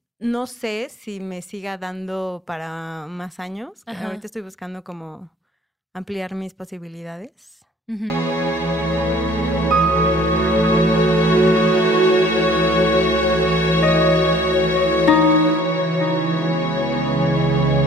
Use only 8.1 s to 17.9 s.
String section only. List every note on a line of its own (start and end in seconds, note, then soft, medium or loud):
8.10 17.86 E3 medium
8.10 9.71 B3 medium
8.10 9.70 G#4 medium
8.10 17.86 C#5 medium
8.76 15.62 A3 medium
9.87 16.80 F#4 medium
16.26 17.86 B3 medium
16.26 17.86 G#4 medium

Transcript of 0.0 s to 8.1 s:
no sé si me siga dando para más años. Ajá. Ahorita estoy buscando como ampliar mis posibilidades,